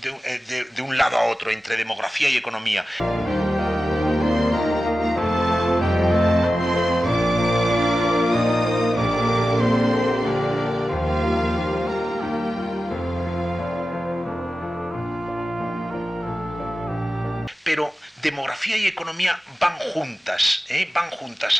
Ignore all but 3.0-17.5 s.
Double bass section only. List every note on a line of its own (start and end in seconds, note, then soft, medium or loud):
3.00 3.22 A#1 medium
3.26 5.17 D#2 loud
5.17 7.07 F2 loud
7.06 7.59 A#1 loud
8.97 9.50 A#1 loud
10.90 11.45 D#2 medium
12.90 13.47 F2 medium
14.92 17.48 A#1 medium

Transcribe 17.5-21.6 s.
Pero demografía y economía van juntas, van juntas.